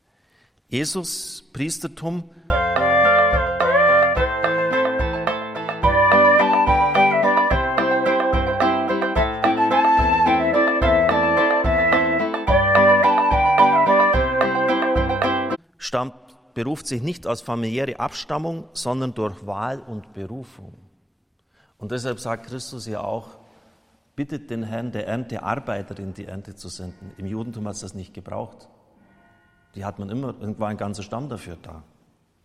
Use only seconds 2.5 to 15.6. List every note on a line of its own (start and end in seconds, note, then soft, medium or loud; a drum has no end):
2.50 4.11 F2 medium
2.50 2.75 A4 medium
2.50 2.76 C5 medium
2.50 2.56 D5 medium
2.50 2.74 F5 medium
2.50 2.76 F5 medium
2.55 2.75 C5 medium
2.76 3.03 C3 medium
2.76 2.90 A4 medium
2.76 2.90 C5 medium
2.76 3.32 D5 loud
2.76 2.89 F5 medium
2.76 3.34 F5 medium
2.76 bombo rim medium
2.90 3.03 C5 soft
2.90 3.04 F5 soft
2.90 bombo rim soft
3.03 3.30 A3 medium
3.03 3.31 A4 medium
3.03 3.32 C5 medium
3.03 3.32 F5 medium
3.19 bombo rim medium
3.31 3.58 C3 soft
3.31 3.46 A4 medium
3.31 3.46 C5 medium
3.31 3.37 D5 medium
3.31 3.45 F5 medium
3.31 3.61 F5 medium
3.31 bombo low medium
3.36 3.60 C5 medium
3.46 3.59 C5 soft
3.46 3.60 F5 soft
3.46 bombo rim soft
3.60 3.87 F3 medium
3.60 3.86 A4 medium
3.60 3.87 C5 medium
3.60 4.13 D5 loud
3.60 3.87 F5 medium
3.60 4.13 F5 medium
3.60 bombo rim medium
3.87 4.15 C3 soft
3.87 4.01 A4 medium
3.87 4.02 C5 medium
3.87 4.01 F5 medium
4.02 4.15 C5 soft
4.02 4.16 F5 medium
4.02 bombo rim medium
4.15 5.79 A2 medium
4.15 4.44 E4 medium
4.15 4.43 A4 medium
4.15 5.23 C5 medium
4.15 4.43 C5 medium
4.15 5.24 C5 medium
4.15 4.43 E5 medium
4.15 4.44 A5 medium
4.15 bombo rim soft
4.15 bombo low medium
4.30 bombo rim soft
4.43 4.70 E3 medium
4.43 4.58 E4 medium
4.43 4.57 A4 medium
4.43 4.57 E5 medium
4.43 4.57 A5 medium
4.43 bombo rim medium
4.58 4.71 E4 soft
4.58 4.72 A4 soft
4.58 4.72 A5 medium
4.71 4.98 C4 medium
4.71 4.98 E4 medium
4.71 4.99 A4 medium
4.71 5.00 C5 medium
4.71 4.98 E5 medium
4.71 4.99 A5 medium
4.85 bombo rim medium
4.99 5.26 E3 medium
4.99 5.13 E4 medium
4.99 5.13 A4 medium
4.99 5.13 E5 medium
4.99 5.12 A5 medium
4.99 bombo low medium
5.13 5.26 E4 soft
5.13 5.26 A4 medium
5.13 5.26 A5 medium
5.27 5.54 A3 soft
5.27 5.54 E4 medium
5.27 5.54 A4 medium
5.27 5.55 C5 medium
5.27 5.54 E5 medium
5.27 5.55 A5 medium
5.27 bombo rim medium
5.42 bombo rim soft
5.55 5.82 E3 soft
5.55 5.69 E4 medium
5.55 5.69 A4 medium
5.55 5.69 E5 medium
5.55 5.68 A5 medium
5.55 bombo rim soft
5.69 5.83 E4 soft
5.69 5.83 A4 medium
5.69 5.83 A5 medium
5.69 bombo rim medium
5.83 6.37 G2 medium
5.83 6.11 G4 medium
5.83 6.10 B4 medium
5.83 6.10 D5 medium
5.83 6.41 D5 medium
5.83 6.42 D5 medium
5.83 6.09 G5 medium
5.83 6.11 B5 medium
5.83 bombo rim soft
5.83 bombo low medium
6.11 6.38 G3 medium
6.11 6.39 B3 soft
6.11 6.38 D4 medium
6.11 6.25 B4 medium
6.11 6.24 D5 medium
6.11 6.24 G5 medium
6.11 6.23 B5 medium
6.11 bombo rim medium
6.24 6.38 B4 soft
6.24 6.38 D5 soft
6.24 6.38 B5 medium
6.38 6.83 G3 soft
6.38 6.84 B3 soft
6.38 6.84 D4 soft
6.38 6.66 G4 medium
6.38 6.65 B4 medium
6.38 6.66 D5 medium
6.38 6.65 G5 medium
6.38 6.66 A5 medium
6.38 6.67 A5 medium
6.38 6.66 B5 medium
6.53 bombo rim medium
6.66 7.21 D3 medium
6.66 6.80 B4 medium
6.66 6.80 D5 medium
6.66 6.80 G5 medium
6.66 6.93 G5 loud
6.66 6.93 G5 medium
6.66 6.79 B5 medium
6.66 bombo low medium
6.80 6.94 B4 soft
6.80 6.94 D5 medium
6.80 6.94 B5 medium
6.94 7.21 G3 soft
6.94 7.22 B3 soft
6.94 7.22 D4 medium
6.94 7.22 G4 medium
6.94 7.22 B4 medium
6.94 7.22 D5 medium
6.94 7.21 G5 medium
6.94 7.12 G5 medium
6.94 7.13 G5 medium
6.94 7.22 B5 medium
6.94 bombo rim medium
7.11 7.25 E5 medium
7.11 7.28 E5 medium
7.22 7.45 G3 soft
7.22 7.45 B3 soft
7.22 7.45 D4 medium
7.22 7.36 B4 medium
7.22 7.52 D5 medium
7.22 7.36 D5 medium
7.22 7.53 D5 medium
7.22 7.36 G5 medium
7.22 7.35 B5 medium
7.22 bombo rim soft
7.36 7.50 B4 soft
7.36 7.50 D5 medium
7.36 7.50 B5 medium
7.36 bombo rim medium
7.50 8.04 C3 medium
7.50 7.77 E4 medium
7.50 7.78 G4 medium
7.50 7.77 C5 medium
7.50 8.61 C5 medium
7.50 8.62 C5 medium
7.50 7.76 E5 medium
7.50 7.77 G5 medium
7.50 bombo rim soft
7.50 bombo low medium
7.77 8.05 G3 medium
7.77 8.05 C4 soft
7.77 7.91 E4 medium
7.77 8.05 E4 medium
7.77 7.91 C5 medium
7.77 7.91 E5 medium
7.77 7.90 G5 medium
7.77 bombo rim medium
7.91 8.05 E4 soft
7.91 8.05 C5 soft
7.91 8.05 G5 medium
8.05 8.50 G3 medium
8.05 8.50 C4 soft
8.05 8.32 E4 medium
8.05 8.50 E4 medium
8.05 8.33 G4 medium
8.05 8.33 C5 medium
8.05 8.31 E5 medium
8.05 8.33 G5 medium
8.20 bombo rim medium
8.32 8.87 G2 medium
8.32 8.47 E4 medium
8.32 8.46 C5 medium
8.32 8.47 E5 medium
8.32 8.45 G5 medium
8.32 bombo low medium
8.47 8.60 E4 soft
8.47 8.60 C5 medium
8.47 8.61 G5 medium
8.60 8.88 G3 medium
8.60 8.88 C4 soft
8.60 8.87 E4 medium
8.60 8.89 E4 medium
8.60 8.88 G4 medium
8.60 8.88 C5 loud
8.60 8.87 E5 medium
8.60 8.88 G5 loud
8.60 bombo rim medium
8.88 9.11 G3 medium
8.88 9.11 C4 soft
8.88 9.02 E4 medium
8.88 9.12 E4 medium
8.88 9.01 C5 medium
8.88 9.02 E5 medium
8.88 9.00 G5 medium
8.88 bombo rim soft
9.01 9.15 E4 soft
9.01 9.14 C5 soft
9.01 9.16 G5 medium
9.01 bombo rim medium
9.15 9.70 A2 medium
9.15 9.43 E4 medium
9.15 9.43 A4 medium
9.15 9.43 C5 medium
9.15 9.21 E5 loud
9.15 9.22 E5 medium
9.15 9.42 E5 medium
9.15 9.44 A5 medium
9.15 bombo rim soft
9.15 bombo low medium
9.42 9.69 A3 medium
9.42 9.70 C4 medium
9.42 9.57 E4 medium
9.42 9.70 E4 medium
9.42 9.56 A4 medium
9.42 9.57 E5 medium
9.42 9.48 G5 medium
9.42 9.50 G5 medium
9.42 9.56 A5 medium
9.42 bombo rim medium
9.57 9.70 E4 soft
9.57 9.70 A4 medium
9.57 9.70 A5 medium
9.57 9.71 A5 medium
9.70 10.15 A3 soft
9.70 10.16 C4 soft
9.70 9.98 E4 medium
9.70 10.16 E4 medium
9.70 9.98 A4 medium
9.70 9.99 C5 medium
9.70 9.97 E5 medium
9.70 10.27 A5 loud
9.70 10.28 A5 loud
9.70 9.99 A5 medium
9.85 bombo rim medium
9.97 10.52 E2 medium
9.97 10.13 E4 medium
9.97 10.12 A4 medium
9.97 10.13 E5 medium
9.97 10.11 A5 medium
9.97 bombo low medium
10.12 10.25 E4 soft
10.12 10.26 A4 soft
10.12 10.26 A5 medium
10.25 10.52 A3 medium
10.25 10.53 C4 soft
10.25 10.53 E4 medium
10.25 10.53 A4 medium
10.25 10.54 C5 medium
10.25 10.52 E5 medium
10.25 10.38 G5 medium
10.25 10.41 G5 medium
10.25 10.54 A5 medium
10.38 10.51 E5 medium
10.38 10.53 E5 medium
10.52 10.98 A3 soft
10.52 10.98 C4 soft
10.52 10.67 E4 medium
10.52 10.99 E4 medium
10.52 10.67 A4 medium
10.52 10.79 D5 medium
10.52 10.80 D5 medium
10.52 10.68 E5 medium
10.52 10.66 A5 medium
10.52 bombo rim soft
10.67 10.81 E4 soft
10.67 10.81 A4 medium
10.67 10.81 A5 medium
10.67 bombo rim medium
10.80 11.36 E2 medium
10.80 11.08 E4 medium
10.80 11.09 A4 medium
10.80 11.10 C5 medium
10.80 11.07 E5 medium
10.80 11.08 E5 medium
10.80 10.87 F5 medium
10.80 11.09 A5 medium
10.80 bombo rim soft
10.80 bombo low medium
10.86 11.08 E5 medium
10.96 bombo rim soft
11.09 11.37 A3 soft
11.09 11.37 C4 soft
11.09 11.23 E4 medium
11.09 11.38 E4 medium
11.09 11.23 A4 medium
11.09 11.23 E5 medium
11.09 11.14 E5 medium
11.09 11.61 A5 medium
11.09 11.22 A5 medium
11.09 bombo rim medium
11.13 11.61 D5 medium
11.23 11.36 E4 soft
11.23 11.36 A4 soft
11.23 11.37 A5 medium
11.37 11.82 A3 soft
11.37 11.82 C4 soft
11.37 11.64 E4 medium
11.37 11.83 E4 soft
11.37 11.64 A4 medium
11.37 11.65 C5 medium
11.37 11.63 E5 medium
11.37 11.65 A5 medium
11.37 bombo rim soft
11.51 bombo rim medium
11.64 12.18 E2 medium
11.64 11.78 E4 medium
11.64 11.78 A4 medium
11.64 11.78 E5 medium
11.64 12.23 E5 medium
11.64 12.24 E5 medium
11.64 11.77 A5 medium
11.64 bombo low medium
11.78 11.91 E4 soft
11.78 11.92 A4 soft
11.78 11.91 A5 medium
11.78 bombo rim soft
11.91 12.18 A3 soft
11.91 12.18 C4 soft
11.91 12.19 E4 medium
11.91 12.18 E4 medium
11.91 12.20 A4 medium
11.91 12.20 C5 medium
11.91 12.18 E5 medium
11.91 12.19 A5 medium
11.91 bombo rim medium
12.19 12.41 A3 medium
12.19 12.42 C4 soft
12.19 12.42 E4 medium
12.19 12.34 E4 medium
12.19 12.33 A4 medium
12.19 12.34 E5 medium
12.19 12.33 A5 medium
12.34 12.47 E4 soft
12.34 12.48 A4 medium
12.34 12.47 A5 medium
12.34 bombo rim medium
12.47 13.01 G2 medium
12.47 12.75 G4 medium
12.47 12.74 B4 medium
12.47 12.74 D5 medium
12.47 13.05 D5 medium
12.47 12.53 E5 medium
12.47 12.73 G5 medium
12.47 12.74 B5 medium
12.47 bombo rim soft
12.47 bombo low medium
12.52 13.06 D5 medium
12.74 13.02 G3 medium
12.74 13.02 B3 soft
12.74 13.03 D4 medium
12.74 12.89 B4 medium
12.74 12.88 D5 medium
12.74 12.89 G5 medium
12.74 12.88 B5 medium
12.74 bombo rim medium
12.89 13.02 B4 soft
12.89 13.03 D5 soft
12.89 13.03 B5 medium
13.03 13.47 G3 soft
13.03 13.47 B3 soft
13.03 13.47 D4 medium
13.03 13.30 G4 medium
13.03 13.30 B4 medium
13.03 13.30 D5 medium
13.03 13.29 G5 medium
13.03 13.34 A5 medium
13.03 13.33 A5 medium
13.03 13.31 B5 medium
13.18 bombo rim medium
13.30 13.84 D3 medium
13.30 13.45 B4 medium
13.30 13.45 D5 medium
13.30 13.44 G5 medium
13.30 13.58 G5 medium
13.30 13.59 G5 medium
13.30 13.44 B5 medium
13.30 bombo low medium
13.45 13.58 B4 soft
13.45 13.58 D5 medium
13.45 13.58 B5 soft
13.58 13.85 G3 soft
13.58 13.85 B3 soft
13.58 13.86 D4 medium
13.58 13.86 G4 medium
13.58 13.85 B4 medium
13.58 13.85 D5 medium
13.58 13.84 G5 medium
13.58 13.75 G5 medium
13.58 13.77 G5 medium
13.58 13.86 B5 medium
13.58 bombo rim medium
13.73 13.86 E5 medium
13.73 13.87 E5 medium
13.86 14.08 G3 soft
13.86 14.08 B3 soft
13.86 14.08 D4 medium
13.86 14.00 B4 medium
13.86 13.99 D5 medium
13.86 14.12 D5 medium
13.86 13.93 E5 medium
13.86 13.99 G5 medium
13.86 13.98 B5 medium
13.86 bombo rim soft
13.92 14.12 D5 medium
13.99 14.13 B4 soft
13.99 14.13 D5 medium
13.99 14.13 B5 medium
13.99 bombo rim medium
14.13 14.67 C3 medium
14.13 14.40 E4 medium
14.13 14.40 G4 medium
14.13 14.41 C5 medium
14.13 15.19 C5 medium
14.13 14.40 E5 medium
14.13 14.41 G5 medium
14.13 bombo rim soft
14.13 bombo low medium
14.41 14.68 G3 medium
14.41 14.68 C4 soft
14.41 14.55 E4 medium
14.41 14.68 E4 medium
14.41 14.54 C5 medium
14.41 14.54 E5 medium
14.41 14.54 G5 medium
14.41 bombo rim medium
14.55 14.68 E4 soft
14.55 14.68 C5 soft
14.55 14.68 G5 medium
14.68 15.12 G3 soft
14.68 15.13 C4 soft
14.68 14.94 E4 medium
14.68 15.13 E4 medium
14.68 14.95 G4 medium
14.68 14.96 C5 medium
14.68 14.94 E5 medium
14.68 14.95 G5 medium
14.82 bombo rim medium
14.95 15.49 G2 medium
14.95 15.09 E4 medium
14.95 15.09 C5 medium
14.95 15.09 E5 medium
14.95 15.08 G5 medium
14.95 bombo low medium
15.09 15.22 E4 medium
15.09 15.23 C5 medium
15.09 15.23 G5 medium
15.22 15.49 G3 soft
15.22 15.49 C4 soft
15.22 15.49 E4 medium
15.22 15.50 E4 medium
15.22 15.50 G4 medium
15.22 15.50 C5 medium
15.22 15.49 E5 medium
15.22 15.51 G5 loud
15.22 bombo rim medium
15.50 15.57 G3 medium
15.50 15.57 C4 soft
15.50 15.57 E4 medium
15.50 15.57 C5 medium
15.50 15.57 E5 medium
15.50 15.57 G5 medium
15.50 bombo rim soft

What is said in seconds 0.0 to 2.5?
Jesus Priestertum